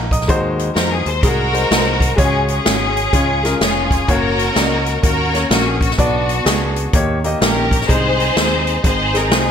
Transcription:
Already playing: A#1 F5 F#5 A#5
0.11 D#5 A#5 D#6, kick, closed hi-hat
0.21 snare
0.28 D#2 D#3 G#3 D#4 F#4 C5, kick, closed hi-hat
0.59 closed hi-hat
0.75 F2 G#3 D#4 F#4 A#4 C5, snare, closed hi-hat
0.92 G#4
1.06 D#2 C5, closed hi-hat
1.23 C2 G#3 D#4 F#4 G#4 A#4, kick, closed hi-hat
1.53 G#3 D#4 F#4 C5, closed hi-hat
1.70 C2 G#3 D#4 F#4 B4, snare, closed hi-hat
1.77 C5
2.00 kick, closed hi-hat
2.16 C#2 C#3 G#3 C#4 F#4 G#4 C#5, kick, closed hi-hat
2.48 C#4 G#4, closed hi-hat
2.65 G#1 G#3 C#4 F#4 C#5, snare, closed hi-hat
2.97 closed hi-hat
3.13 C#2 C#3 G#3 C#4 F4 C#5, kick, closed hi-hat
3.43 G#3 C#4 F4 A#4, snare, closed hi-hat
3.61 F1 G#3 C#4 F4 G#4 C#5, snare, closed hi-hat
3.91 kick, closed hi-hat
4.08 F#1 A#3 C#4 F#4 A#4 C#5, kick, closed hi-hat
4.39 closed hi-hat
4.55 C#2 A#3 C#4 F#4 D5, snare, closed hi-hat
4.63 D#5
4.86 closed hi-hat
5.02 D#2 A#3 C#4 F#4 A#4, kick, closed hi-hat
5.33 A#3 C#4 F#4 C#5, snare, closed hi-hat
5.50 A#1 A#3 C#4 F#4 A#4, snare, closed hi-hat
5.68 G#4
5.81 F#4, kick, closed hi-hat
5.91 snare
5.98 B1 B2 B3 D4 F#4 D5, kick, closed hi-hat
6.29 closed hi-hat
6.45 C#2 B3 D4 F#4 G#4, snare, closed hi-hat
6.76 closed hi-hat
6.93 D#2 D#3 A#3 D#4 G4 C#5, kick, closed hi-hat
7.24 A#3 D#4 G4 D#5, closed hi-hat
7.41 A#1 A#3 C#4 D#4 G4 A#4, snare, closed hi-hat
7.71 kick, closed hi-hat
7.81 snare
7.88 C2 C3 G#3 C4 D#4 G#4 C5, kick, closed hi-hat
8.20 closed hi-hat
8.36 D#2 G#3 C4 D#4 C5, snare, closed hi-hat
8.67 closed hi-hat
8.83 G#1 G#3 C4 D#4 G#4 C5, kick, closed hi-hat
9.14 G#3 C4 D#4 G#4 A#4, snare, closed hi-hat
9.31 C2 G#3 C4 D#4 G#4 C5, snare, closed hi-hat

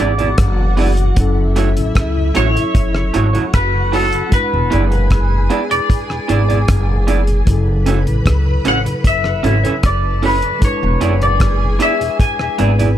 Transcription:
Already playing: E3 B3 D4 G#4 D5
0.00 G#1 B3 E4 F#4 G#4 D5 F#5
0.18 E2 B2 B3 E4 G#4 D5, closed hi-hat
0.38 F#1, kick, cross-stick, closed hi-hat
0.59 E2 B2
0.77 G#3 B3 D4 E4 G#4 D5, open hi-hat
0.97 E2 B2, closed hi-hat
1.14 F#1 F#3 C#4 E4 E5, kick, closed hi-hat
1.20 A4
1.37 F#2 C#3
1.56 A3 E4 F#4 C#5, closed hi-hat
1.77 A1 F#2 C#3, closed hi-hat
1.95 C#2, kick, cross-stick, closed hi-hat
2.17 F#2 C#3
2.35 A1 A3 E4 F#4 C#5, closed hi-hat
2.55 F#2 C#3, muted clean electric guitar stroke, closed hi-hat
2.75 F#1, kick, closed hi-hat
2.95 F#2 C#3, cross-stick
3.14 G#1 A3 E4 F#4 C#5 F#5, closed hi-hat
3.33 F#2 C#3 A3 E4 F#4 C#5, closed hi-hat
3.54 F#1 B4, kick, cross-stick, closed hi-hat
3.74 F#2 C#3
3.92 A3 E4 F#4 A4 C#5, open hi-hat
4.13 F#2 C#3, closed hi-hat
4.29 G#3 D4 G#4 G#5, kick, closed hi-hat
4.33 E4 B4
4.54 E1 E2 B2
4.71 F#1 G#3 B3 D4 E4 G#4 D5, closed hi-hat
4.92 E2 B2, closed hi-hat
5.10 kick, cross-stick, closed hi-hat
5.32 E2 B2
5.50 G#3 B3 D4 E4 G#4 D5, closed hi-hat
5.70 E2 B2 D5, muted clean electric guitar stroke, closed hi-hat
5.90 kick, closed hi-hat
6.10 E2 B2, cross-stick
6.28 G#1 G#3 B3 D4 E4 G#4 D5, closed hi-hat
6.49 E2 B2 B3 E4 G#4 D5, closed hi-hat
6.68 F#1, kick, cross-stick, closed hi-hat
6.89 E2 B2
7.07 G#3 B3 D4 E4 G#4 D5, closed hi-hat
7.27 E2 B2, closed hi-hat
7.45 F#1 C#3 F#3 E4 B4 B5, kick, closed hi-hat
7.51 A4
7.67 F#2 C#3
7.86 A3 C#4 E4 F#4 A4 C#5, closed hi-hat
8.07 A1 F#2 C#3, closed hi-hat
8.26 C#2, kick, cross-stick, closed hi-hat
8.46 F#2 C#3
8.65 A1 A3 C#4 E4 F#4 A4 C#5 F#5, closed hi-hat
8.85 F#2 C#3, muted clean electric guitar stroke, closed hi-hat
9.04 F#1 E5, kick, closed hi-hat
9.24 F#2 C#3, cross-stick
9.43 G#1 A3 C#4 E4 F#4 A4 C#5, closed hi-hat
9.64 F#2 C#3 C#4 E4 A4 C#5, closed hi-hat
9.83 F#1 A4 D5 A5, kick, cross-stick, closed hi-hat
10.04 F#2 C#3
10.22 A3 C#4 E4 F#4 A4 B4 C#5, open hi-hat
10.42 F#2 C#3, closed hi-hat
10.59 G#3 D4 E4 G#4 G#5, kick, closed hi-hat
10.65 B4 C#5
10.82 E1 E2 B2
11.01 F#1 G#3 B3 D4 E4 G#4 D5, closed hi-hat
11.22 E2 B2 D5, closed hi-hat
11.40 kick, cross-stick, closed hi-hat
11.62 E2 B2
11.79 G#3 B3 D4 E4 G#4 D5 E5, closed hi-hat
12.00 E2 B2, muted clean electric guitar stroke, closed hi-hat
12.20 G#5, kick, closed hi-hat
12.39 E2 B2, cross-stick
12.58 G#1 G#3 B3 D4 E4 G#4 B4 D5 B5, closed hi-hat
12.79 E2 B2 B3 E4 G#4 D5, closed hi-hat

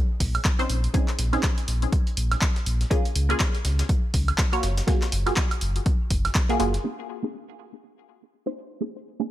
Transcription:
Already playing: C4 C#4 D#4 G#4
0.20 A#1, kick, open hi-hat
0.35 closed hi-hat, high woodblock
0.45 kick, snare, clap, closed hi-hat, tambourine
0.59 C4 C#4 D#4 C5, closed hi-hat
0.69 A#1, open hi-hat, tambourine
0.84 closed hi-hat
0.94 C4 C#4 D#4 G#4, kick, closed hi-hat, tambourine
1.08 clap, closed hi-hat
1.19 A#1, snare, open hi-hat, tambourine
1.33 C4 C#4 D#4 G#4, snare, closed hi-hat, high woodblock
1.43 kick, snare, clap, closed hi-hat, tambourine
1.58 closed hi-hat
1.68 A#1, snare, open hi-hat, tambourine
1.82 closed hi-hat
1.92 kick, closed hi-hat, tambourine
2.07 closed hi-hat
2.17 A#1, open hi-hat, tambourine
2.31 snare, closed hi-hat, high woodblock
2.41 kick, snare, clap, closed hi-hat, tambourine
2.56 snare, closed hi-hat
2.66 A#1, open hi-hat, tambourine
2.81 snare, closed hi-hat
2.90 A#3 C#4 F4 G#4, kick, closed hi-hat, tambourine
3.05 closed hi-hat
3.15 C#2, open hi-hat, tambourine
3.29 A#3 C#4 F4 G#4, closed hi-hat, high woodblock
3.40 kick, snare, clap, closed hi-hat, tambourine
3.54 snare, closed hi-hat
3.65 C#2, snare, open hi-hat, tambourine
3.79 snare, closed hi-hat, tambourine
3.89 kick, closed hi-hat, tambourine
4.14 C#2, kick, open hi-hat
4.28 closed hi-hat, high woodblock
4.38 kick, snare, clap, closed hi-hat, tambourine
4.52 A#3 F4 F#4 C#5, closed hi-hat
4.63 F#1, snare, open hi-hat, tambourine
4.77 snare, closed hi-hat, tambourine
4.87 A#3 F4 F#4 G#4, kick, snare, closed hi-hat, tambourine
5.02 snare, clap, closed hi-hat, tambourine
5.12 F#1, snare, open hi-hat, tambourine
5.26 A#3 F4 F#4 G#4, snare, closed hi-hat, high woodblock
5.36 kick, snare, clap, closed hi-hat, tambourine
5.51 closed hi-hat, high woodblock
5.61 F#1, open hi-hat, tambourine
5.76 closed hi-hat
5.86 kick, closed hi-hat, tambourine
6.10 F#1, kick, open hi-hat, tambourine
6.25 snare, closed hi-hat, high woodblock
6.35 kick, snare, clap, closed hi-hat, tambourine
6.49 A#3 F4 F#4 G#4, snare, closed hi-hat
6.59 F#1 A#3 F4 F#4 G#4, open hi-hat, tambourine
6.74 snare, closed hi-hat
6.84 A#3 C4 C#4 D#4 G#4
7.22 A#3 C4 C#4 D#4 G#4
8.46 A#3 C4 C#4 D#4 C5
8.81 A#3 C4 C#4 D#4 G#4
9.20 A#3 C4 C#4 D#4 G#4

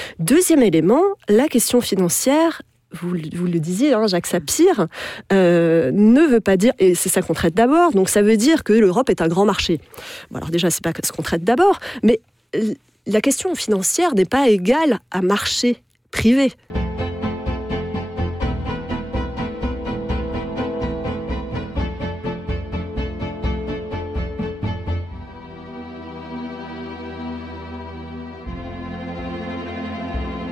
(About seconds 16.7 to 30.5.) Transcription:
Already playing: F3 A3 C4 A4
16.74 F1 F2 A3 C4 A4, taiko
16.98 F1 F2 A3 C4 A4
17.22 F1 F2 A3 C4 A4
17.46 F1 F2 A3 C4 A4, taiko
17.70 F1 F2 A3 C4 A4, taiko high
17.94 F1 F2 A3 C4 A4, taiko high
18.17 F1 F2 A3 C4 A4, taiko low
18.41 E1 E2 E3 A3 C4 B4, taiko
18.65 E1 E2 A3 C4 B4
18.89 E1 E2 A3 C4 B4
19.13 E1 E2 A3 C4 B4, taiko
19.37 E1 E2 A3 C4 B4
19.62 E1 E2 A3 C4 B4, taiko
19.85 E1 E2 A3 C4 B4
20.09 E1 E2 A3 C4 B4, taiko
20.33 E1 E2 A3 C4 B4
20.56 E1 E2 A3 C4 B4
20.80 E1 E2 A3 C4 B4, taiko
21.03 E1 E2 A3 C4 B4, taiko low
21.28 E1 E2 A3 C4 B4, taiko
21.52 E1 E2 A3 C4 B4
21.75 F1 F2 F3 A3 D4 A4, taiko
22.00 F1 F2 A3 D4 A4
22.24 F1 F2 A3 D4 A4
22.48 F1 F2 A3 D4 A4, taiko
22.72 F1 F2 A3 D4 A4, taiko low
22.96 F1 F2 A3 D4 A4, taiko
23.21 F1 F2 A3 D4 A4
23.44 F1 F2 A3 D4 A4, taiko
23.68 F1 F2 A3 D4 A4
23.91 F1 F2 A3 D4 A4
24.14 F1 F2 A3 D4 A4, taiko
24.38 F1 F2 A3 D4 A4, taiko high
24.62 F1 F2 A3 D4 A4, taiko low-mid
24.86 F1 F2 A3 D4 A4, taiko low
25.10 E1 E2 G3 B3 E4 G4, taiko
28.46 F1 F2 A3 C4 F4, taiko
29.19 taiko
30.14 taiko

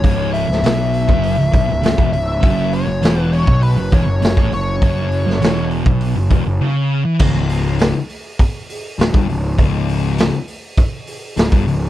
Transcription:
Already playing: C#5
0.03 C#1 C#2, kick, open hi-hat
0.33 E5, open hi-hat
0.48 C#1 C#2, snare
0.63 B1 B2, snare, open hi-hat
0.94 open hi-hat
1.08 F#1 F#2, kick
1.24 open hi-hat
1.38 C#1 C#2
1.53 B1 B2, kick, open hi-hat
1.68 C#1 C#2
1.83 C#1 C#2, snare, open hi-hat
1.98 E1 E2, kick
2.13 C#1 C#2 E5, open hi-hat
2.43 F#1 F#2, kick, open hi-hat
2.73 C#5, open hi-hat
2.87 F#1 F#2
3.02 E1 E2, snare, open hi-hat
3.21 B4
3.33 C#5, open hi-hat
3.47 B1 B2, kick
3.62 B4, open hi-hat
3.77 F#1 F#2
3.92 E1 E2 C#5, kick, open hi-hat
4.07 F#1 F#2
4.21 F#1 F#2, snare, open hi-hat
4.37 A1 A2, kick
4.51 F#1 F#2 C#5, open hi-hat
4.82 F#1 F#2, kick, open hi-hat
5.12 open hi-hat
5.26 F#1 F#2, snare
5.41 E1 E2, snare, open hi-hat
5.71 open hi-hat
5.85 B1 B2, kick
6.01 open hi-hat
6.15 F#1 F#2
6.30 E1 E2, kick, open hi-hat
6.46 F#1 F#2
6.60 C#3
7.05 E3
7.19 C#1 C#2, kick, crash
7.49 open hi-hat
7.79 snare, open hi-hat
8.09 open hi-hat
8.39 kick, open hi-hat
8.70 open hi-hat
8.99 C#1 C#2, snare, open hi-hat
9.14 G1 G2, kick
9.28 C#1 C#2, open hi-hat
9.58 C#1 C#2, kick, open hi-hat
9.89 open hi-hat
10.18 snare, open hi-hat
10.48 open hi-hat
10.77 kick, open hi-hat
11.07 open hi-hat
11.37 C#1 C#2, snare, open hi-hat
11.52 G1 G2, kick
11.67 C#1 C#2, open hi-hat

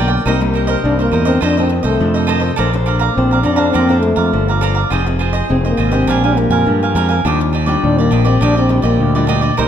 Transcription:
Already playing: B1 D3 F3 A#3 D4
0.08 A#4 D5 G5
0.26 C2 C3 G3 A#3 D#4 A#4 C5 D#5
0.41 G3 A#3 D#4, muted cavaquinho stroke
0.53 D#4 A#4 C5 D#5
0.67 A#4 C5 D#5
0.83 C2 G2 G3 A#3 D4 D#4
0.99 A#3 A#4 C5 D#5
1.12 E2 D#4 A#4 C5 D#5
1.25 D#3 A3 C4 D4 A#4 C5 D#5
1.41 F2 D4 F4 A4 C5 D#5
1.57 D#3 A3 C4 D4 A4 C5 D#5
1.69 muted cavaquinho stroke
1.83 C2 A3 A4 C5 D#5
2.00 F2 C3 D#3 A3 D4
2.14 A4 C5 D#5
2.27 D#3 A3 D4 F4 A4 C5 D#5
2.40 A4 C5 D#5
2.56 A#1 A#3 D4 A4 C5 D5 F5 A#5
2.73 D4 A4 C5, muted cavaquinho stroke
2.86 A4 D5 F5 A#5
2.99 D5 F5 A#5
3.16 A#1 F3 C4 D4 A4 C5
3.31 D5 F5 A#5
3.42 F2 D4 A4 D5 F5 A#5
3.54 D4 F5 A#5
3.58 D4 A4 C5 D5
3.71 F2 A#3 C4 A4 D5 F5 A#5
3.89 D4 A4 C5 D5 F5 A#5
4.00 A3, muted cavaquinho stroke
4.16 F2 D5 F5 A#5
4.33 G1 F3 D4 A4 C5
4.48 D5 F5 A#5
4.61 D4 A4 C5 D5 F5 A#5
4.75 D5 F5 A#5
4.90 F1 F3 C4 D#4 F4 G#4 C5 D#5
5.06 C4 D#4 G#4, muted cavaquinho stroke
5.19 F4 G#4 C5 D#5
5.33 G#4 C5 D#5
5.49 F1 C3 C4 D#4 G#4
5.65 A#3 G#4 C5 D#5
5.77 G#1 F4 G#4 C5 D#5
5.91 G#3 C4 D4 G4 G#4 C5 D#5
6.07 A#1 A#2 D4 A#4 F5 G#5
6.23 G#3 D4 G4 A#4 F5 G#5
6.37 A#3, muted cavaquinho stroke
6.49 F2 A#4 F5 G#5
6.66 G2 F3 G#3 D4 G4
6.83 A#4 F5 G#5
6.95 F2 G#3 D4 G4 A#4 F5 G#5
7.09 A#4 F5 G#5
7.25 D#2 D#3 G3 D4 F4 G4 D5 D#5
7.40 muted cavaquinho stroke
7.53 D4 G4 D5 D#5
7.66 G3 D4 F4 G4 D5 D#5
7.83 D#2 A#2 D4
7.98 A#3 G4 D5 D#5
8.11 A#1 G3 D4 F4 G4 D5 D#5
8.25 C4 G4 D5 D#5
8.41 A#1 D#3 D4 G4 D5 D#5
8.56 C4 G4 D5 D#5
8.69 G3 D4 F4, muted cavaquinho stroke
8.82 A#1 A#3 G4 D5 D#5
9.00 D2 A#2
9.15 G3 D4 F4 G4 D5 D#5
9.27 G3 D4 F4 G4 D5 D#5
9.41 G4 D5 D#5
9.57 C2 C3 G3 A#3 D#4 A#4 C5 D#5

